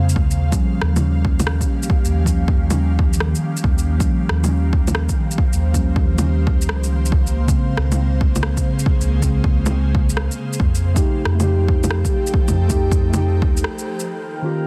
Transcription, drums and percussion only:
0.09 shaker
0.16 kick
0.31 shaker
0.52 kick, shaker
0.82 cross-stick
0.96 low bongo, shaker
1.25 kick
1.40 low bongo, shaker
1.47 cross-stick
1.61 kick, shaker
1.83 shaker
1.90 kick
2.05 shaker
2.26 kick, shaker
2.48 kick
2.70 low bongo, shaker
2.99 kick
3.13 shaker
3.20 cross-stick
3.35 shaker
3.57 shaker
3.64 kick
3.78 shaker
4.00 kick, shaker
4.29 cross-stick
4.44 low bongo, shaker
4.73 kick
4.87 low bongo, shaker
4.95 cross-stick
5.09 kick, shaker
5.31 shaker
5.38 kick
5.53 shaker
5.74 kick, shaker
5.96 kick
6.18 low bongo, shaker
6.47 kick
6.62 shaker
6.69 cross-stick
6.84 shaker
7.06 shaker
7.12 kick
7.27 shaker
7.48 kick, shaker
7.77 cross-stick
7.92 low bongo, shaker
8.21 kick
8.36 low bongo, shaker
8.43 cross-stick
8.57 kick, shaker
8.79 shaker
8.86 kick
9.01 shaker
9.22 kick, shaker
9.44 kick
9.66 low bongo, shaker
9.95 kick
10.10 shaker
10.17 cross-stick
10.31 shaker
10.53 shaker
10.60 kick
10.75 shaker
10.96 kick, shaker
11.25 cross-stick
11.40 low bongo, shaker
11.68 kick
11.84 low bongo, shaker
11.91 cross-stick
12.05 kick, shaker
12.27 shaker
12.34 kick
12.48 low bongo, shaker
12.70 kick, shaker
12.92 kick, shaker
13.14 low bongo, shaker
13.42 kick
13.57 shaker
13.64 cross-stick
13.79 shaker
14.00 shaker

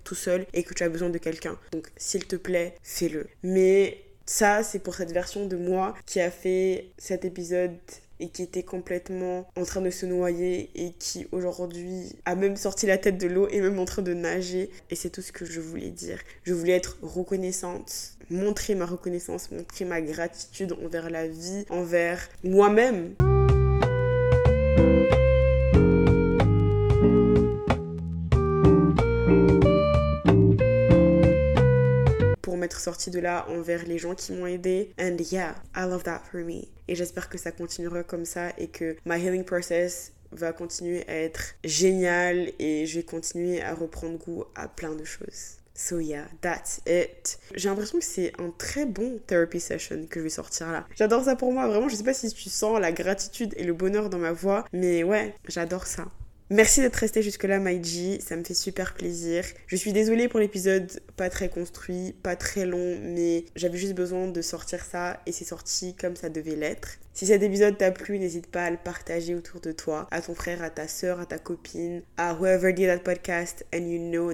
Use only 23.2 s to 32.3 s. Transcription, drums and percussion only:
23.49 cajon bass
23.82 cajon slap
24.13 cajon slap
24.32 cajon bass
24.45 cajon bass
24.78 cajon bass
25.12 cajon slap
25.40 cajon slap
25.74 cajon bass
26.07 cajon bass
26.40 cajon slap
26.70 cajon slap
26.90 cajon bass
27.03 cajon slap
27.36 cajon bass
27.70 cajon slap
27.98 cajon slap
28.32 cajon bass
28.65 cajon bass
28.98 cajon slap
29.29 cajon slap
29.48 cajon bass
29.62 cajon bass
29.94 cajon bass
30.28 cajon slap
30.57 cajon slap
30.91 cajon bass
31.23 cajon bass
31.57 cajon slap
31.87 cajon slap
32.06 cajon bass
32.19 cajon slap

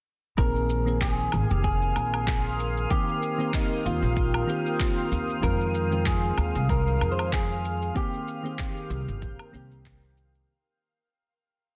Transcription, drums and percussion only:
0.38 kick, shaker
0.56 shaker
0.70 shaker
0.88 shaker
1.01 kick, clap, shaker
1.19 shaker
1.32 low woodblock, shaker
1.51 shaker
1.64 kick, shaker
1.82 shaker
1.96 low woodblock, shaker
2.14 low woodblock, shaker
2.27 kick, clap, shaker
2.46 shaker
2.60 shaker
2.77 shaker
2.90 kick, shaker
3.09 shaker
3.23 shaker
3.40 shaker
3.53 kick, clap, shaker
3.72 shaker
3.86 shaker
4.04 shaker
4.17 kick, shaker
4.34 low woodblock, shaker
4.49 shaker
4.66 shaker
4.80 kick, clap, shaker
4.98 shaker
5.12 shaker
5.30 shaker
5.43 kick, shaker
5.61 shaker
5.75 shaker
5.92 shaker
6.06 kick, clap, shaker
6.24 shaker
6.38 low woodblock, shaker
6.56 shaker
6.69 kick, shaker
6.87 shaker
7.01 low woodblock, shaker
7.19 low woodblock, shaker
7.33 kick, clap, shaker
7.51 shaker
7.65 shaker
7.82 shaker
7.96 kick, shaker
8.14 shaker
8.28 shaker
8.46 shaker
8.59 kick, clap, shaker
8.77 shaker
8.91 shaker
9.09 shaker
9.22 kick, shaker
9.39 low woodblock, shaker
9.54 shaker
9.72 shaker
9.85 kick, clap, shaker
10.04 shaker
10.17 shaker
10.35 shaker

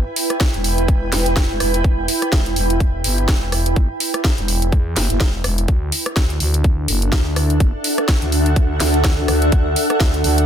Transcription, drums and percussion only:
0.16 open hi-hat
0.30 cross-stick, closed hi-hat
0.40 kick, snare, closed hi-hat
0.54 closed hi-hat
0.64 open hi-hat
0.78 closed hi-hat
0.88 kick, closed hi-hat
1.12 snare, open hi-hat
1.26 closed hi-hat
1.36 kick, snare, closed hi-hat
1.60 cross-stick, open hi-hat
1.74 closed hi-hat
1.84 kick, closed hi-hat
2.08 open hi-hat
2.22 cross-stick, closed hi-hat
2.32 kick, snare, closed hi-hat
2.46 closed hi-hat
2.56 open hi-hat
2.70 closed hi-hat
2.80 kick, closed hi-hat
3.04 open hi-hat
3.18 closed hi-hat
3.28 kick, snare, closed hi-hat
3.52 cross-stick, open hi-hat
3.66 closed hi-hat
3.76 kick, closed hi-hat
4.00 open hi-hat
4.14 cross-stick, closed hi-hat
4.24 kick, snare, closed hi-hat
4.38 closed hi-hat
4.48 open hi-hat
4.62 closed hi-hat
4.72 kick, closed hi-hat
4.96 snare, open hi-hat
5.10 closed hi-hat
5.20 kick, snare, closed hi-hat
5.44 cross-stick, open hi-hat
5.58 closed hi-hat
5.68 kick, closed hi-hat
5.92 open hi-hat
6.06 cross-stick, closed hi-hat
6.16 kick, snare, closed hi-hat
6.30 closed hi-hat
6.40 open hi-hat
6.54 closed hi-hat
6.64 kick, closed hi-hat
6.88 open hi-hat
7.02 closed hi-hat
7.12 kick, snare, closed hi-hat
7.36 cross-stick, open hi-hat
7.50 closed hi-hat
7.60 kick, closed hi-hat
7.84 open hi-hat
7.98 cross-stick, closed hi-hat
8.08 kick, snare, closed hi-hat
8.22 closed hi-hat
8.32 open hi-hat
8.46 closed hi-hat
8.56 kick, closed hi-hat
8.80 snare, open hi-hat
8.94 closed hi-hat
9.04 kick, snare, closed hi-hat
9.28 cross-stick, open hi-hat
9.42 closed hi-hat
9.52 kick, closed hi-hat
9.76 open hi-hat
9.90 cross-stick, closed hi-hat
10.00 kick, snare, closed hi-hat
10.14 closed hi-hat
10.24 open hi-hat
10.38 closed hi-hat

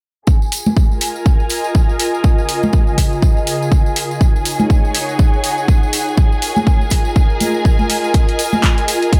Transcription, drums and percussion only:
0.27 kick, tambourine
0.42 tambourine
0.52 open hi-hat, tambourine
0.66 tambourine, high conga
0.77 kick, tambourine
0.92 tambourine
1.01 open hi-hat, tambourine
1.16 tambourine
1.26 kick, tambourine
1.40 tambourine
1.49 open hi-hat, tambourine
1.64 tambourine
1.75 kick, tambourine
1.89 tambourine
2.00 open hi-hat, tambourine
2.14 tambourine
2.24 kick, tambourine
2.38 tambourine
2.49 open hi-hat, tambourine
2.63 tambourine, high conga
2.73 kick, tambourine
2.87 tambourine
2.98 kick, open hi-hat, tambourine
3.13 tambourine
3.22 kick, tambourine
3.37 tambourine
3.47 open hi-hat, tambourine
3.62 tambourine
3.72 kick, tambourine
3.86 tambourine
3.96 open hi-hat, tambourine
4.11 tambourine
4.21 kick, tambourine
4.36 tambourine
4.45 open hi-hat, tambourine
4.60 tambourine, high conga
4.70 kick, tambourine
4.85 tambourine
4.95 open hi-hat, tambourine
5.09 tambourine
5.19 kick, tambourine
5.33 tambourine
5.44 open hi-hat, tambourine
5.58 tambourine
5.68 kick, tambourine
5.83 tambourine
5.93 open hi-hat, tambourine
6.08 tambourine
6.17 kick, tambourine
6.32 tambourine
6.42 open hi-hat, tambourine
6.56 tambourine, high conga
6.67 kick, tambourine
6.81 tambourine
6.90 kick, open hi-hat, tambourine
7.05 tambourine
7.16 kick, tambourine
7.30 tambourine
7.40 open hi-hat, tambourine, high conga
7.54 tambourine
7.65 kick, tambourine
7.79 tambourine, high conga
7.90 open hi-hat, tambourine
8.04 tambourine
8.14 kick, closed hi-hat, tambourine
8.28 closed hi-hat, tambourine
8.39 open hi-hat, tambourine
8.53 tambourine, high conga
8.63 kick, clap, closed hi-hat, tambourine
8.78 closed hi-hat, tambourine
8.88 open hi-hat, tambourine
9.02 closed hi-hat, tambourine
9.13 kick, closed hi-hat, tambourine

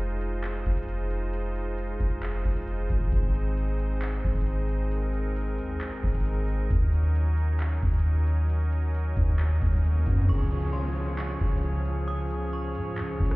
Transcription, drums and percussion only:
0.21 closed hi-hat
0.43 clap, closed hi-hat
0.66 kick, closed hi-hat
0.72 closed hi-hat
0.77 closed hi-hat
0.83 closed hi-hat
0.88 closed hi-hat
1.10 closed hi-hat
1.33 closed hi-hat
1.56 closed hi-hat
1.78 closed hi-hat
2.00 kick, closed hi-hat
2.23 clap, closed hi-hat
2.45 kick, closed hi-hat
2.51 closed hi-hat
2.56 closed hi-hat
2.62 closed hi-hat
2.67 closed hi-hat
2.90 kick, closed hi-hat
3.12 kick, closed hi-hat
3.35 closed hi-hat
3.57 closed hi-hat
3.79 closed hi-hat
4.02 clap, closed hi-hat
4.24 kick, closed hi-hat
4.30 closed hi-hat
4.35 closed hi-hat
4.41 closed hi-hat
4.46 closed hi-hat
4.69 closed hi-hat
4.91 closed hi-hat
5.14 closed hi-hat
5.36 closed hi-hat
5.58 closed hi-hat
5.81 clap, closed hi-hat
6.03 kick, closed hi-hat
6.09 closed hi-hat
6.15 closed hi-hat
6.20 closed hi-hat
6.26 closed hi-hat
6.48 closed hi-hat
6.70 kick, closed hi-hat
6.93 closed hi-hat
7.15 closed hi-hat
7.37 closed hi-hat
7.60 clap, closed hi-hat
7.82 kick, closed hi-hat
7.88 closed hi-hat
7.94 closed hi-hat
7.99 closed hi-hat
8.05 closed hi-hat
8.27 closed hi-hat
8.50 closed hi-hat
8.72 closed hi-hat
8.94 closed hi-hat
9.17 kick, closed hi-hat
9.39 clap, closed hi-hat
9.62 kick, closed hi-hat
9.67 closed hi-hat
9.73 closed hi-hat
9.78 closed hi-hat
9.84 closed hi-hat
10.06 kick, closed hi-hat
10.29 kick, closed hi-hat, crash
10.51 closed hi-hat
10.74 closed hi-hat
10.96 closed hi-hat
11.18 clap, closed hi-hat
11.41 kick, closed hi-hat
11.46 closed hi-hat
11.52 closed hi-hat
11.57 closed hi-hat
11.63 closed hi-hat
11.85 closed hi-hat
12.08 closed hi-hat
12.30 closed hi-hat
12.53 closed hi-hat
12.75 closed hi-hat
12.97 clap, closed hi-hat
13.20 kick, closed hi-hat
13.25 closed hi-hat
13.31 cross-stick, closed hi-hat

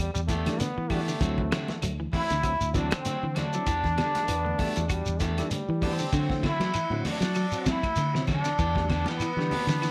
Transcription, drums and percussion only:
0.15 shekere
0.29 kick, closed hi-hat, high conga, shekere
0.45 snare, closed hi-hat, high conga, claves, shekere
0.59 snare, closed hi-hat, high conga, shekere
0.90 kick, open hi-hat, low conga, claves, shekere
1.08 shekere
1.21 kick, closed hi-hat, shekere
1.38 kick, low conga
1.51 snare, closed hi-hat, claves
1.68 snare, high conga, shekere
1.82 closed hi-hat, claves, shekere
2.13 kick, open hi-hat, high conga, low conga, shekere
2.30 snare, closed hi-hat, shekere
2.43 kick, closed hi-hat, claves, shekere
2.61 shekere
2.74 kick, closed hi-hat, high conga, shekere
2.91 snare, closed hi-hat, claves, shekere
3.05 closed hi-hat, high conga, shekere
3.36 snare, closed hi-hat, high conga, low conga, claves, shekere
3.53 shekere
3.67 kick, closed hi-hat, shekere
3.84 kick, snare, low conga
3.98 snare, closed hi-hat, claves
4.15 snare, closed hi-hat, high conga, shekere
4.28 closed hi-hat, claves, shekere
4.46 high conga
4.59 kick, open hi-hat, high conga, low conga, shekere
4.76 closed hi-hat, shekere
4.89 kick, closed hi-hat, claves, shekere
5.06 shekere
5.20 kick, snare, closed hi-hat, high conga, shekere
5.38 snare, closed hi-hat, high conga, claves, shekere
5.51 closed hi-hat, high conga, shekere
5.82 kick, open hi-hat, high conga, low conga, claves, shekere
5.98 shekere
6.13 kick, snare, ride bell, shekere
6.30 kick, snare, high conga
6.43 kick, snare, ride bell, claves
6.61 snare, ride bell, high conga, shekere
6.74 ride bell, claves, shekere
6.92 high conga
7.05 open hi-hat, high conga, low conga, shekere
7.22 snare, ride bell, shekere
7.35 ride bell, claves, shekere
7.52 shekere
7.66 kick, snare, ride bell, high conga, shekere
7.83 kick, ride bell, high conga, claves, shekere
7.96 ride bell, high conga, shekere
8.15 snare
8.27 kick, snare, ride bell, low conga, claves, shekere
8.44 snare, ride bell, shekere
8.59 kick, ride bell, shekere
8.75 kick, snare, high conga, low conga
8.89 kick, snare, ride bell, claves
9.06 snare, ride bell, high conga, shekere
9.20 ride bell, claves, shekere
9.40 snare
9.51 open hi-hat, high conga, low conga, shekere
9.68 snare, ride bell, shekere
9.82 snare, ride bell, claves, shekere

